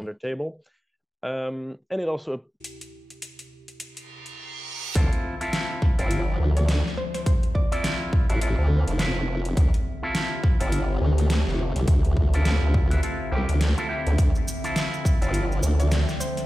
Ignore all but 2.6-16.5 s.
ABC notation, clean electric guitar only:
X:1
M:4/4
L:1/16
Q:"Swing 16ths" 1/4=104
K:Dm
V:1 name="Clean electric guitar"
z16 | [CEFA]3 [CEFA]4 [CEFA]2 z6 z | z3 [CEFA]4 [CEF=B] [CEFA]4 [CEFB] z3 | z3 [CEFA]4 [CEFA]2 z6 z |
z3 [CEFA]4 [CEF=B] [CEFA]2 [CEFG] z2 [CEFA] [CEFG]2 | z3 [CEFA]4 [CEFA]2 z6 z |]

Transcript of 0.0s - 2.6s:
on their table. Um, and it also,